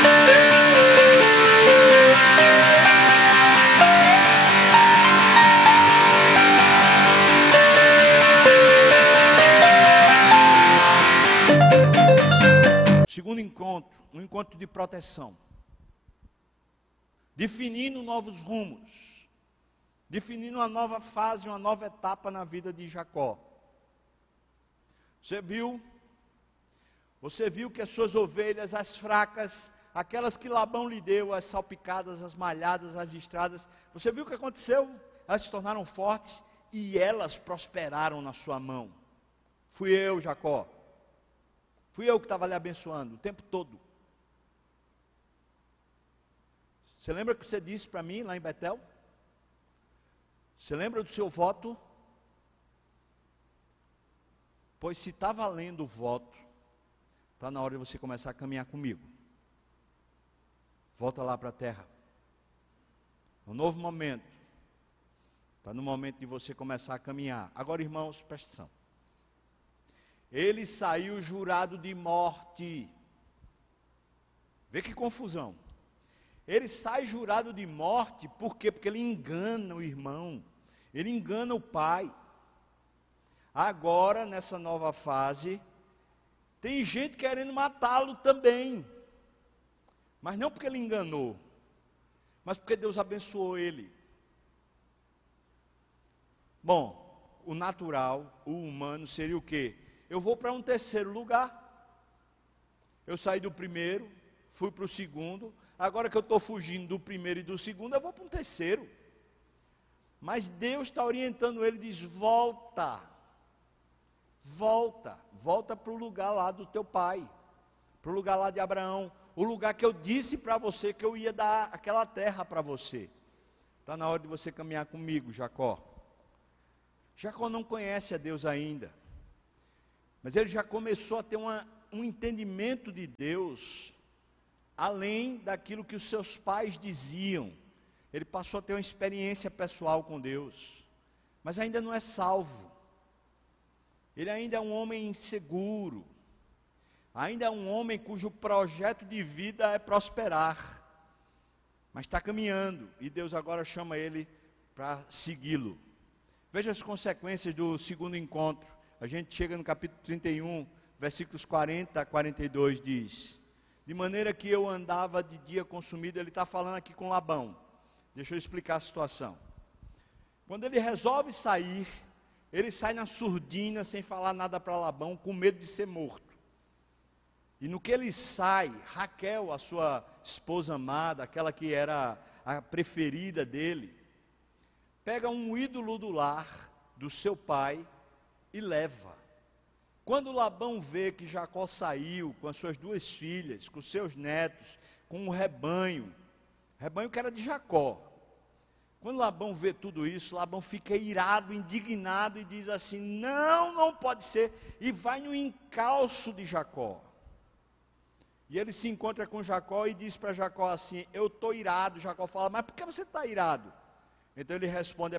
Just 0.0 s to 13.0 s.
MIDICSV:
0, 0, Header, 1, 3, 480
1, 0, Start_track
1, 0, Key_signature, -2, "minor"
1, 0, Tempo, 466563
1, 40, Time_signature, 4, 2, 24, 8
1, 13425, End_track
2, 0, Start_track
2, 0, Title_t, "Lead electric guitar"
2, 0, Program_c, 0, 29
2, 47, Note_on_c, 0, 74, 103
2, 271, Note_off_c, 0, 74, 0
2, 283, Note_on_c, 0, 74, 105
2, 787, Note_off_c, 0, 74, 0
2, 787, Note_on_c, 0, 72, 105
2, 965, Note_off_c, 0, 72, 0
2, 999, Note_on_c, 0, 72, 95
2, 1226, Note_off_c, 0, 72, 0
2, 1238, Note_on_c, 0, 69, 96
2, 1716, Note_on_c, 0, 72, 91
2, 1739, Note_off_c, 0, 69, 0
2, 2170, Note_off_c, 0, 72, 0
2, 2449, Note_on_c, 0, 75, 95
2, 2898, Note_off_c, 0, 75, 0
2, 2935, Note_on_c, 0, 79, 113
2, 3615, Note_off_c, 0, 79, 0
2, 3920, Note_on_c, 0, 77, 84
2, 4133, Note_off_c, 0, 77, 0
2, 4169, Note_on_c, 0, 79, 97
2, 4876, Note_on_c, 0, 82, 103
2, 4896, Note_off_c, 0, 79, 0
2, 5187, Note_off_c, 0, 82, 0
2, 5191, Note_on_c, 0, 84, 109
2, 5513, Note_off_c, 0, 84, 0
2, 5517, Note_on_c, 0, 82, 99
2, 5809, Note_off_c, 0, 82, 0
2, 5821, Note_on_c, 0, 82, 105
2, 6545, Note_on_c, 0, 79, 93
2, 6563, Note_off_c, 0, 82, 0
2, 6769, Note_off_c, 0, 79, 0
2, 6781, Note_on_c, 0, 79, 87
2, 7459, Note_off_c, 0, 79, 0
2, 7756, Note_on_c, 0, 74, 93
2, 7979, Note_off_c, 0, 74, 0
2, 7991, Note_on_c, 0, 74, 90
2, 8663, Note_off_c, 0, 74, 0
2, 8699, Note_on_c, 0, 72, 87
2, 9164, Note_off_c, 0, 72, 0
2, 9168, Note_on_c, 0, 74, 85
2, 9650, Note_off_c, 0, 74, 0
2, 9654, Note_on_c, 0, 75, 97
2, 9898, Note_on_c, 0, 77, 97
2, 9901, Note_off_c, 0, 75, 0
2, 10369, Note_off_c, 0, 77, 0
2, 10373, Note_on_c, 0, 79, 101
2, 10596, Note_off_c, 0, 79, 0
2, 10610, Note_on_c, 0, 81, 107
2, 11288, Note_off_c, 0, 81, 0
2, 11826, Note_on_c, 0, 74, 85
2, 11934, Note_off_c, 0, 74, 0
2, 11941, Note_on_c, 0, 77, 86
2, 12051, Note_off_c, 0, 77, 0
2, 12056, Note_on_c, 0, 72, 92
2, 12178, Note_off_c, 0, 72, 0
2, 12178, Note_on_c, 0, 74, 81
2, 12290, Note_off_c, 0, 74, 0
2, 12317, Note_on_c, 0, 77, 82
2, 12419, Note_off_c, 0, 77, 0
2, 12430, Note_on_c, 0, 72, 89
2, 12551, Note_off_c, 0, 72, 0
2, 12551, Note_on_c, 0, 74, 84
2, 12668, Note_off_c, 0, 74, 0
2, 12668, Note_on_c, 0, 77, 83
2, 12774, Note_off_c, 0, 77, 0
2, 12791, Note_on_c, 0, 72, 91
2, 13011, Note_off_c, 0, 72, 0
2, 13027, Note_on_c, 0, 74, 81
2, 13425, Note_off_c, 0, 74, 0
2, 13425, End_track
3, 0, Start_track
3, 0, Title_t, "Distorted electric guitar"
3, 0, Program_c, 1, 30
3, 38, Note_on_c, 1, 50, 105
3, 44, Note_on_c, 1, 57, 99
3, 49, Note_on_c, 1, 62, 105
3, 269, Note_off_c, 1, 50, 0
3, 278, Note_off_c, 1, 57, 0
3, 282, Note_on_c, 1, 50, 83
3, 283, Note_off_c, 1, 62, 0
3, 291, Note_on_c, 1, 57, 93
3, 295, Note_on_c, 1, 62, 98
3, 509, Note_off_c, 1, 50, 0
3, 514, Note_off_c, 1, 57, 0
3, 519, Note_off_c, 1, 62, 0
3, 521, Note_on_c, 1, 50, 88
3, 526, Note_on_c, 1, 57, 83
3, 532, Note_on_c, 1, 62, 97
3, 751, Note_off_c, 1, 50, 0
3, 758, Note_off_c, 1, 57, 0
3, 762, Note_off_c, 1, 62, 0
3, 764, Note_on_c, 1, 50, 93
3, 770, Note_on_c, 1, 57, 86
3, 774, Note_on_c, 1, 62, 97
3, 991, Note_off_c, 1, 50, 0
3, 994, Note_off_c, 1, 57, 0
3, 999, Note_off_c, 1, 62, 0
3, 1003, Note_on_c, 1, 50, 101
3, 1007, Note_on_c, 1, 57, 105
3, 1012, Note_on_c, 1, 62, 113
3, 1236, Note_off_c, 1, 50, 0
3, 1244, Note_off_c, 1, 57, 0
3, 1249, Note_on_c, 1, 50, 79
3, 1250, Note_off_c, 1, 62, 0
3, 1256, Note_on_c, 1, 57, 89
3, 1262, Note_on_c, 1, 62, 102
3, 1476, Note_off_c, 1, 50, 0
3, 1484, Note_off_c, 1, 57, 0
3, 1488, Note_on_c, 1, 50, 78
3, 1489, Note_off_c, 1, 62, 0
3, 1497, Note_on_c, 1, 57, 89
3, 1501, Note_on_c, 1, 62, 92
3, 1712, Note_off_c, 1, 50, 0
3, 1716, Note_off_c, 1, 57, 0
3, 1723, Note_off_c, 1, 62, 0
3, 1725, Note_on_c, 1, 50, 85
3, 1729, Note_on_c, 1, 57, 93
3, 1735, Note_on_c, 1, 62, 97
3, 1953, Note_off_c, 1, 50, 0
3, 1955, Note_off_c, 1, 57, 0
3, 1958, Note_off_c, 1, 62, 0
3, 1962, Note_on_c, 1, 48, 99
3, 1971, Note_on_c, 1, 55, 111
3, 1974, Note_on_c, 1, 60, 108
3, 2188, Note_off_c, 1, 48, 0
3, 2199, Note_off_c, 1, 60, 0
3, 2200, Note_on_c, 1, 48, 88
3, 2202, Note_off_c, 1, 55, 0
3, 2207, Note_on_c, 1, 55, 94
3, 2211, Note_on_c, 1, 60, 96
3, 2439, Note_off_c, 1, 48, 0
3, 2451, Note_off_c, 1, 60, 0
3, 2452, Note_on_c, 1, 48, 85
3, 2453, Note_off_c, 1, 55, 0
3, 2457, Note_on_c, 1, 55, 91
3, 2463, Note_on_c, 1, 60, 89
3, 2677, Note_off_c, 1, 48, 0
3, 2689, Note_on_c, 1, 48, 90
3, 2690, Note_off_c, 1, 60, 0
3, 2692, Note_off_c, 1, 55, 0
3, 2696, Note_on_c, 1, 55, 92
3, 2703, Note_on_c, 1, 60, 98
3, 2914, Note_off_c, 1, 48, 0
3, 2926, Note_on_c, 1, 48, 88
3, 2929, Note_off_c, 1, 55, 0
3, 2929, Note_off_c, 1, 60, 0
3, 2933, Note_on_c, 1, 55, 108
3, 2941, Note_on_c, 1, 60, 107
3, 3153, Note_off_c, 1, 48, 0
3, 3165, Note_on_c, 1, 48, 90
3, 3167, Note_off_c, 1, 60, 0
3, 3169, Note_off_c, 1, 55, 0
3, 3173, Note_on_c, 1, 55, 92
3, 3179, Note_on_c, 1, 60, 94
3, 3403, Note_off_c, 1, 48, 0
3, 3414, Note_off_c, 1, 60, 0
3, 3415, Note_on_c, 1, 48, 75
3, 3420, Note_off_c, 1, 55, 0
3, 3424, Note_on_c, 1, 55, 87
3, 3427, Note_on_c, 1, 60, 86
3, 3641, Note_off_c, 1, 48, 0
3, 3647, Note_off_c, 1, 60, 0
3, 3653, Note_off_c, 1, 55, 0
3, 3654, Note_on_c, 1, 48, 81
3, 3657, Note_on_c, 1, 55, 94
3, 3660, Note_on_c, 1, 60, 90
3, 3881, Note_off_c, 1, 48, 0
3, 3883, Note_off_c, 1, 60, 0
3, 3894, Note_on_c, 1, 43, 105
3, 3900, Note_off_c, 1, 55, 0
3, 3901, Note_on_c, 1, 50, 99
3, 3904, Note_on_c, 1, 55, 111
3, 4124, Note_off_c, 1, 50, 0
3, 4128, Note_off_c, 1, 43, 0
3, 4132, Note_on_c, 1, 43, 84
3, 4137, Note_on_c, 1, 50, 86
3, 4139, Note_off_c, 1, 55, 0
3, 4143, Note_on_c, 1, 55, 91
3, 4367, Note_off_c, 1, 43, 0
3, 4368, Note_off_c, 1, 50, 0
3, 4372, Note_on_c, 1, 43, 77
3, 4377, Note_off_c, 1, 55, 0
3, 4380, Note_on_c, 1, 50, 90
3, 4381, Note_on_c, 1, 55, 100
3, 4606, Note_off_c, 1, 50, 0
3, 4607, Note_off_c, 1, 43, 0
3, 4611, Note_on_c, 1, 43, 82
3, 4617, Note_off_c, 1, 55, 0
3, 4619, Note_on_c, 1, 50, 83
3, 4621, Note_on_c, 1, 55, 98
3, 4838, Note_off_c, 1, 43, 0
3, 4847, Note_off_c, 1, 50, 0
3, 4849, Note_off_c, 1, 55, 0
3, 4851, Note_on_c, 1, 43, 93
3, 4860, Note_on_c, 1, 50, 99
3, 4861, Note_on_c, 1, 55, 115
3, 5076, Note_off_c, 1, 43, 0
3, 5084, Note_off_c, 1, 50, 0
3, 5088, Note_on_c, 1, 43, 81
3, 5091, Note_off_c, 1, 55, 0
3, 5096, Note_on_c, 1, 50, 87
3, 5103, Note_on_c, 1, 55, 90
3, 5328, Note_off_c, 1, 43, 0
3, 5336, Note_off_c, 1, 50, 0
3, 5338, Note_off_c, 1, 55, 0
3, 5340, Note_on_c, 1, 43, 73
3, 5348, Note_on_c, 1, 50, 89
3, 5350, Note_on_c, 1, 55, 89
3, 5571, Note_off_c, 1, 43, 0
3, 5577, Note_off_c, 1, 50, 0
3, 5583, Note_off_c, 1, 55, 0
3, 5584, Note_on_c, 1, 43, 82
3, 5589, Note_on_c, 1, 50, 94
3, 5595, Note_on_c, 1, 55, 92
3, 5804, Note_off_c, 1, 43, 0
3, 5810, Note_off_c, 1, 50, 0
3, 5814, Note_off_c, 1, 55, 0
3, 5817, Note_on_c, 1, 43, 99
3, 5822, Note_on_c, 1, 50, 100
3, 5826, Note_on_c, 1, 55, 119
3, 6042, Note_off_c, 1, 43, 0
3, 6050, Note_off_c, 1, 50, 0
3, 6054, Note_off_c, 1, 55, 0
3, 6054, Note_on_c, 1, 43, 81
3, 6062, Note_on_c, 1, 50, 92
3, 6067, Note_on_c, 1, 55, 104
3, 6281, Note_off_c, 1, 43, 0
3, 6286, Note_off_c, 1, 50, 0
3, 6288, Note_off_c, 1, 55, 0
3, 6293, Note_on_c, 1, 43, 87
3, 6298, Note_on_c, 1, 50, 89
3, 6301, Note_on_c, 1, 55, 104
3, 6522, Note_off_c, 1, 43, 0
3, 6526, Note_off_c, 1, 50, 0
3, 6530, Note_off_c, 1, 55, 0
3, 6534, Note_on_c, 1, 43, 84
3, 6538, Note_on_c, 1, 50, 92
3, 6542, Note_on_c, 1, 55, 96
3, 6758, Note_off_c, 1, 43, 0
3, 6763, Note_off_c, 1, 50, 0
3, 6769, Note_off_c, 1, 55, 0
3, 6771, Note_on_c, 1, 43, 99
3, 6775, Note_on_c, 1, 50, 104
3, 6781, Note_on_c, 1, 55, 110
3, 7000, Note_off_c, 1, 43, 0
3, 7005, Note_off_c, 1, 50, 0
3, 7010, Note_off_c, 1, 55, 0
3, 7013, Note_on_c, 1, 43, 86
3, 7017, Note_on_c, 1, 50, 90
3, 7022, Note_on_c, 1, 55, 89
3, 7233, Note_off_c, 1, 43, 0
3, 7243, Note_off_c, 1, 50, 0
3, 7246, Note_on_c, 1, 43, 75
3, 7250, Note_off_c, 1, 55, 0
3, 7255, Note_on_c, 1, 50, 83
3, 7262, Note_on_c, 1, 55, 93
3, 7475, Note_off_c, 1, 43, 0
3, 7482, Note_off_c, 1, 50, 0
3, 7487, Note_on_c, 1, 43, 84
3, 7488, Note_off_c, 1, 55, 0
3, 7494, Note_on_c, 1, 50, 103
3, 7500, Note_on_c, 1, 55, 98
3, 7716, Note_off_c, 1, 50, 0
3, 7719, Note_off_c, 1, 43, 0
3, 7725, Note_off_c, 1, 55, 0
3, 7728, Note_on_c, 1, 50, 98
3, 7736, Note_on_c, 1, 57, 101
3, 7738, Note_on_c, 1, 62, 107
3, 7963, Note_off_c, 1, 50, 0
3, 7970, Note_off_c, 1, 57, 0
3, 7972, Note_off_c, 1, 62, 0
3, 7975, Note_on_c, 1, 50, 92
3, 7982, Note_on_c, 1, 57, 96
3, 7985, Note_on_c, 1, 62, 101
3, 8200, Note_off_c, 1, 50, 0
3, 8206, Note_off_c, 1, 57, 0
3, 8209, Note_off_c, 1, 62, 0
3, 8212, Note_on_c, 1, 50, 85
3, 8218, Note_on_c, 1, 57, 89
3, 8221, Note_on_c, 1, 62, 105
3, 8439, Note_off_c, 1, 50, 0
3, 8445, Note_off_c, 1, 57, 0
3, 8449, Note_off_c, 1, 62, 0
3, 8451, Note_on_c, 1, 50, 82
3, 8457, Note_on_c, 1, 57, 96
3, 8461, Note_on_c, 1, 62, 101
3, 8681, Note_off_c, 1, 50, 0
3, 8686, Note_off_c, 1, 57, 0
3, 8689, Note_off_c, 1, 62, 0
3, 8693, Note_on_c, 1, 50, 91
3, 8699, Note_on_c, 1, 57, 105
3, 8701, Note_on_c, 1, 62, 102
3, 8918, Note_off_c, 1, 50, 0
3, 8922, Note_off_c, 1, 57, 0
3, 8926, Note_off_c, 1, 62, 0
3, 8930, Note_on_c, 1, 50, 82
3, 8934, Note_on_c, 1, 57, 96
3, 8938, Note_on_c, 1, 62, 96
3, 9154, Note_off_c, 1, 50, 0
3, 9165, Note_off_c, 1, 57, 0
3, 9166, Note_off_c, 1, 62, 0
3, 9166, Note_on_c, 1, 50, 89
3, 9177, Note_on_c, 1, 57, 91
3, 9179, Note_on_c, 1, 62, 97
3, 9397, Note_off_c, 1, 50, 0
3, 9402, Note_off_c, 1, 57, 0
3, 9408, Note_off_c, 1, 62, 0
3, 9409, Note_on_c, 1, 50, 81
3, 9414, Note_on_c, 1, 57, 96
3, 9421, Note_on_c, 1, 62, 98
3, 9638, Note_off_c, 1, 50, 0
3, 9640, Note_off_c, 1, 57, 0
3, 9644, Note_off_c, 1, 62, 0
3, 9649, Note_on_c, 1, 48, 109
3, 9661, Note_on_c, 1, 55, 100
3, 9664, Note_on_c, 1, 60, 104
3, 9881, Note_off_c, 1, 48, 0
3, 9886, Note_off_c, 1, 55, 0
3, 9890, Note_off_c, 1, 60, 0
3, 9893, Note_on_c, 1, 48, 82
3, 9898, Note_on_c, 1, 55, 84
3, 9903, Note_on_c, 1, 60, 95
3, 10119, Note_off_c, 1, 48, 0
3, 10123, Note_off_c, 1, 55, 0
3, 10128, Note_off_c, 1, 60, 0
3, 10131, Note_on_c, 1, 48, 92
3, 10135, Note_on_c, 1, 55, 98
3, 10140, Note_on_c, 1, 60, 92
3, 10360, Note_off_c, 1, 48, 0
3, 10362, Note_off_c, 1, 55, 0
3, 10367, Note_off_c, 1, 60, 0
3, 10372, Note_on_c, 1, 48, 85
3, 10374, Note_on_c, 1, 55, 98
3, 10379, Note_on_c, 1, 60, 89
3, 10598, Note_off_c, 1, 48, 0
3, 10599, Note_off_c, 1, 55, 0
3, 10601, Note_off_c, 1, 60, 0
3, 10609, Note_on_c, 1, 41, 101
3, 10613, Note_on_c, 1, 48, 95
3, 10619, Note_on_c, 1, 53, 111
3, 10828, Note_off_c, 1, 41, 0
3, 10833, Note_off_c, 1, 48, 0
3, 10840, Note_off_c, 1, 53, 0
3, 10840, Note_on_c, 1, 41, 86
3, 10845, Note_on_c, 1, 48, 97
3, 10852, Note_on_c, 1, 53, 98
3, 11072, Note_off_c, 1, 41, 0
3, 11078, Note_off_c, 1, 48, 0
3, 11082, Note_off_c, 1, 53, 0
3, 11084, Note_on_c, 1, 41, 76
3, 11090, Note_on_c, 1, 48, 75
3, 11095, Note_on_c, 1, 53, 92
3, 11311, Note_off_c, 1, 41, 0
3, 11316, Note_off_c, 1, 48, 0
3, 11321, Note_off_c, 1, 53, 0
3, 11323, Note_on_c, 1, 41, 74
3, 11328, Note_on_c, 1, 48, 95
3, 11333, Note_on_c, 1, 53, 93
3, 11552, Note_off_c, 1, 41, 0
3, 11555, Note_off_c, 1, 48, 0
3, 11557, Note_off_c, 1, 53, 0
3, 11563, Note_on_c, 1, 43, 85
3, 11572, Note_on_c, 1, 50, 82
3, 11576, Note_on_c, 1, 55, 98
3, 11792, Note_off_c, 1, 43, 0
3, 11796, Note_off_c, 1, 50, 0
3, 11798, Note_off_c, 1, 55, 0
3, 11805, Note_on_c, 1, 43, 69
3, 11809, Note_on_c, 1, 50, 80
3, 12023, Note_off_c, 1, 43, 0
3, 12024, Note_off_c, 1, 50, 0
3, 12049, Note_on_c, 1, 43, 71
3, 12051, Note_on_c, 1, 50, 78
3, 12264, Note_off_c, 1, 43, 0
3, 12265, Note_off_c, 1, 50, 0
3, 12279, Note_on_c, 1, 43, 71
3, 12285, Note_on_c, 1, 50, 85
3, 12499, Note_off_c, 1, 43, 0
3, 12502, Note_off_c, 1, 50, 0
3, 12526, Note_on_c, 1, 43, 69
3, 12530, Note_on_c, 1, 50, 79
3, 12742, Note_off_c, 1, 43, 0
3, 12744, Note_off_c, 1, 50, 0
3, 12764, Note_on_c, 1, 43, 71
3, 12769, Note_on_c, 1, 50, 75
3, 12981, Note_off_c, 1, 43, 0
3, 12984, Note_off_c, 1, 50, 0
3, 12999, Note_on_c, 1, 43, 66
3, 13001, Note_on_c, 1, 50, 73
3, 13218, Note_off_c, 1, 43, 0
3, 13219, Note_off_c, 1, 50, 0
3, 13236, Note_on_c, 1, 43, 65
3, 13241, Note_on_c, 1, 50, 75
3, 13425, Note_off_c, 1, 43, 0
3, 13425, Note_off_c, 1, 50, 0
3, 13425, End_track
0, 0, End_of_file